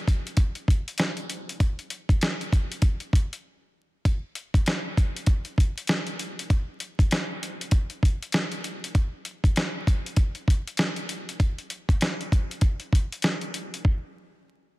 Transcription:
0.08 kick loud
0.08 closed hi-hat medium
0.27 closed hi-hat medium
0.37 kick loud
0.37 closed hi-hat loud
0.55 closed hi-hat soft
0.68 kick medium
0.68 closed hi-hat medium
0.88 closed hi-hat medium
0.98 snare loud
0.98 closed hi-hat medium
1.17 closed hi-hat soft
1.30 closed hi-hat medium
1.49 closed hi-hat medium
1.60 kick loud
1.60 closed hi-hat loud
1.79 closed hi-hat soft
1.90 closed hi-hat medium
2.09 kick medium
2.09 closed hi-hat medium
2.21 snare loud
2.21 closed hi-hat medium
2.41 closed hi-hat soft
2.53 kick loud
2.53 closed hi-hat medium
2.72 closed hi-hat soft
2.82 kick loud
2.82 closed hi-hat medium
3.00 closed hi-hat soft
3.13 kick medium
3.13 closed hi-hat medium
3.33 closed hi-hat medium
4.05 kick loud
4.05 closed hi-hat medium
4.35 closed hi-hat medium
4.54 kick medium
4.54 closed hi-hat medium
4.66 snare loud
4.66 closed hi-hat medium
4.97 kick loud
4.97 closed hi-hat medium
5.16 closed hi-hat soft
5.26 kick loud
5.26 closed hi-hat medium
5.45 closed hi-hat soft
5.58 kick medium
5.58 closed hi-hat medium
5.78 closed hi-hat medium
5.87 snare loud
5.87 closed hi-hat medium
6.07 closed hi-hat soft
6.19 closed hi-hat medium
6.39 closed hi-hat medium
6.50 kick loud
6.50 closed hi-hat medium
6.80 closed hi-hat medium
6.99 kick medium
6.99 closed hi-hat medium
7.11 snare loud
7.11 closed hi-hat medium
7.43 closed hi-hat medium
7.61 closed hi-hat soft
7.71 kick loud
7.71 closed hi-hat medium
7.90 closed hi-hat soft
8.03 kick medium
8.03 closed hi-hat medium
8.22 closed hi-hat medium
8.32 snare loud
8.32 closed hi-hat medium
8.52 closed hi-hat soft
8.64 closed hi-hat medium
8.84 closed hi-hat medium
8.95 kick loud
8.95 closed hi-hat medium
9.25 closed hi-hat medium
9.44 kick medium
9.44 closed hi-hat medium
9.56 snare loud
9.56 closed hi-hat medium
9.87 kick loud
9.87 closed hi-hat medium
10.06 closed hi-hat soft
10.16 kick loud
10.16 closed hi-hat medium
10.35 closed hi-hat soft
10.48 kick medium
10.48 closed hi-hat medium
10.67 closed hi-hat medium
10.77 snare loud
10.77 closed hi-hat medium
10.96 closed hi-hat soft
11.09 closed hi-hat medium
11.29 closed hi-hat medium
11.40 kick loud
11.40 closed hi-hat medium
11.58 closed hi-hat soft
11.70 closed hi-hat medium
11.89 kick medium
11.89 closed hi-hat medium
12.01 snare loud
12.01 closed hi-hat medium
12.21 closed hi-hat soft
12.32 kick medium
12.32 closed hi-hat medium
12.51 closed hi-hat soft
12.61 kick loud
12.61 closed hi-hat medium
12.80 closed hi-hat soft
12.93 kick medium
12.93 closed hi-hat medium
13.12 closed hi-hat medium
13.22 snare loud
13.22 closed hi-hat medium
13.41 closed hi-hat soft
13.54 closed hi-hat medium
13.74 closed hi-hat medium
13.85 kick loud

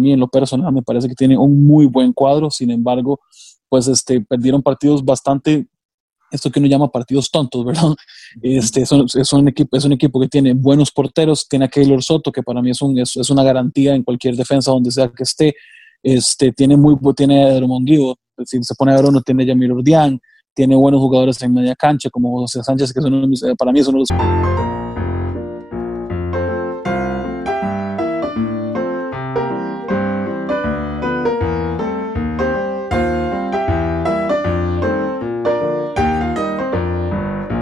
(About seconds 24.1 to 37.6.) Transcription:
24.19 24.51 F1 medium
24.19 24.51 F2 medium
24.19 24.40 F3 medium
24.19 24.41 C4 medium
24.19 24.41 D#4 soft
24.19 24.41 A4 medium
24.19 24.39 A5 medium
24.43 24.57 C5 medium
24.43 24.55 C6 medium
24.57 24.88 A#1 medium
24.57 24.87 A#2 medium
24.57 25.91 A#4 medium
24.57 25.74 A#5 medium
24.96 25.26 F1 medium
24.96 25.26 F2 medium
25.35 25.55 F3 soft
25.35 25.55 A#3 soft
25.35 25.55 D4 soft
25.71 26.02 A#1 medium
25.71 26.01 A#2 medium
26.10 26.42 F2 medium
26.33 26.47 C4 medium
26.33 26.82 A4 medium
26.33 26.77 C5 medium
26.48 26.68 F3 soft
26.48 26.68 A3 soft
26.48 26.69 C4 soft
26.85 27.17 C2 medium
26.85 27.43 F4 medium
26.85 27.43 C5 medium
26.85 27.37 F5 loud
27.23 27.44 F3 soft
27.23 27.45 A3 medium
27.23 27.45 C4 medium
27.46 27.96 G4 medium
27.46 27.96 E5 medium
27.46 27.91 G5 loud
27.62 27.94 G2 medium
27.98 28.19 E3 soft
27.98 28.20 A#3 medium
27.98 28.21 E4 medium
27.98 28.18 E5 medium
28.22 28.72 D4 medium
28.22 28.67 D5 medium
28.36 28.69 A2 medium
28.74 28.95 F3 medium
28.74 28.96 A3 soft
28.74 29.10 C4 medium
28.74 29.11 A4 medium
28.74 29.07 C5 medium
29.12 29.45 C3 medium
29.36 29.85 A#3 medium
29.36 29.85 G4 medium
29.36 29.81 A#4 medium
29.50 29.71 E3 soft
29.50 29.71 G3 soft
29.50 29.71 C4 medium
29.88 30.22 G2 medium
29.88 30.25 C4 medium
29.88 30.47 G4 medium
29.88 30.41 C5 medium
30.26 30.47 E3 soft
30.26 30.47 G3 soft
30.26 30.48 C4 medium
30.49 30.99 D4 medium
30.49 30.99 B4 medium
30.49 30.94 D5 medium
30.64 30.96 D2 medium
31.02 31.24 D3 medium
31.02 31.24 F3 soft
31.02 31.25 B3 medium
31.02 31.22 B4 loud
31.25 31.76 A#3 medium
31.25 31.70 A#4 loud
31.41 31.73 E2 medium
31.79 32.00 G3 soft
31.79 32.15 A3 medium
31.79 32.00 C4 medium
31.79 32.11 A4 loud
32.15 32.48 D#2 medium
32.39 32.53 C4 medium
32.39 32.89 G4 medium
32.39 32.84 C5 loud
32.54 32.75 G3 soft
32.54 32.75 C4 medium
32.91 33.24 D#2 medium
32.91 33.50 F4 medium
32.91 33.50 C5 medium
32.91 33.44 F5 loud
33.31 33.52 G3 medium
33.31 33.52 C4 medium
33.52 34.03 G4 medium
33.52 34.03 E5 medium
33.52 33.98 G5 loud
33.68 34.01 E2 medium
34.05 34.27 E3 medium
34.05 34.28 G3 medium
34.05 34.27 A#3 medium
34.05 34.28 E4 medium
34.05 34.26 E5 loud
34.29 34.79 D4 medium
34.29 34.75 D5 loud
34.44 34.77 F2 medium
34.82 35.04 D#3 medium
34.82 35.04 G3 medium
34.82 35.04 A3 medium
34.82 35.19 C4 medium
34.82 35.19 A4 medium
34.82 35.15 C5 loud
35.21 35.53 A#2 medium
35.45 35.94 D4 medium
35.45 35.94 A#4 medium
35.45 35.89 D5 loud
35.60 35.81 D3 medium
35.60 35.81 F3 medium
35.60 35.82 A#3 medium
35.96 36.30 D#2 loud
35.96 36.19 G4 medium
35.96 36.17 G5 loud
36.21 36.35 F4 medium
36.21 36.33 F5 medium
36.36 36.57 D#3 medium
36.36 36.57 G3 medium
36.36 36.58 A#3 medium
36.36 36.58 D#4 medium
36.36 36.56 D#5 loud
36.59 36.73 C4 medium
36.59 36.71 C5 medium
36.72 37.06 F2 medium
36.72 37.61 D4 medium
36.72 37.61 A#4 medium
36.72 37.61 D5 medium
37.11 37.40 G1 medium
37.11 37.40 G2 medium
37.50 37.61 A#1 medium
37.50 37.61 A#2 medium

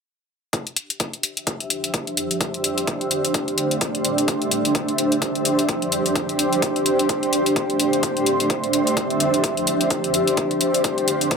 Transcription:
0.53 11.36 D4 medium
0.53 kick loud
0.53 closed hi-hat soft
0.58 11.36 G4 medium
0.67 closed hi-hat soft
0.76 11.36 C5 medium
0.76 closed hi-hat medium
0.86 2.41 E5 medium
0.90 closed hi-hat soft
1.00 kick loud
1.00 closed hi-hat medium
1.14 closed hi-hat soft
1.23 2.41 F3 medium
1.23 closed hi-hat loud
1.37 closed hi-hat medium
1.47 kick loud
1.47 closed hi-hat medium
1.60 closed hi-hat soft
1.70 closed hi-hat medium
1.84 closed hi-hat medium
1.94 kick loud
1.94 closed hi-hat medium
2.07 closed hi-hat soft
2.17 closed hi-hat medium
2.31 closed hi-hat medium
2.41 kick loud
2.41 closed hi-hat soft
2.54 closed hi-hat soft
2.64 closed hi-hat medium
2.78 closed hi-hat soft
2.87 kick loud
2.87 closed hi-hat medium
3.01 closed hi-hat soft
3.11 4.28 A3 medium
3.11 closed hi-hat medium
3.25 closed hi-hat medium
3.34 kick loud
3.34 closed hi-hat medium
3.39 6.15 E5 medium
3.48 closed hi-hat soft
3.58 closed hi-hat medium
3.71 closed hi-hat soft
3.81 kick loud
3.81 closed hi-hat medium
3.95 closed hi-hat soft
4.05 closed hi-hat medium
4.18 closed hi-hat medium
4.28 kick loud
4.28 closed hi-hat soft
4.42 closed hi-hat soft
4.51 closed hi-hat medium
4.65 closed hi-hat soft
4.75 kick loud
4.75 closed hi-hat soft
4.89 closed hi-hat soft
4.98 6.16 F3 medium
4.98 closed hi-hat medium
5.12 closed hi-hat soft
5.22 kick loud
5.22 closed hi-hat soft
5.35 closed hi-hat soft
5.45 closed hi-hat medium
5.59 closed hi-hat soft
5.69 kick loud
5.69 closed hi-hat soft
5.82 closed hi-hat soft
5.92 closed hi-hat medium
6.06 closed hi-hat soft
6.15 kick loud
6.15 closed hi-hat soft
6.29 closed hi-hat soft
6.39 closed hi-hat medium
6.53 closed hi-hat soft
6.62 kick loud
6.62 closed hi-hat soft
6.76 closed hi-hat soft
6.86 8.03 A3 medium
6.86 closed hi-hat medium
6.99 closed hi-hat soft
7.09 kick loud
7.09 closed hi-hat soft
7.23 closed hi-hat soft
7.33 closed hi-hat medium
7.39 9.90 E5 medium
7.46 closed hi-hat soft
7.56 kick loud
7.56 closed hi-hat soft
7.70 closed hi-hat soft
7.80 closed hi-hat medium
7.93 closed hi-hat soft
8.03 kick loud
8.03 closed hi-hat soft
8.17 closed hi-hat soft
8.26 closed hi-hat medium
8.40 closed hi-hat soft
8.50 kick loud
8.50 closed hi-hat soft
8.64 closed hi-hat soft
8.73 9.91 F3 medium
8.73 closed hi-hat medium
8.87 closed hi-hat soft
8.97 kick loud
8.97 closed hi-hat soft
9.10 closed hi-hat soft
9.20 closed hi-hat medium
9.34 closed hi-hat soft
9.44 kick loud
9.44 closed hi-hat soft
9.57 closed hi-hat soft
9.67 closed hi-hat medium
9.81 closed hi-hat soft
9.90 kick loud
9.90 closed hi-hat soft
10.04 closed hi-hat soft
10.14 closed hi-hat medium
10.28 closed hi-hat medium
10.37 kick loud
10.37 closed hi-hat medium
10.51 closed hi-hat soft
10.61 11.36 A3 medium
10.61 closed hi-hat medium
10.74 closed hi-hat medium
10.79 11.36 E5 medium
10.84 kick loud
10.84 closed hi-hat soft
10.98 closed hi-hat soft
11.08 closed hi-hat medium
11.21 closed hi-hat medium
11.31 kick loud
11.31 closed hi-hat medium

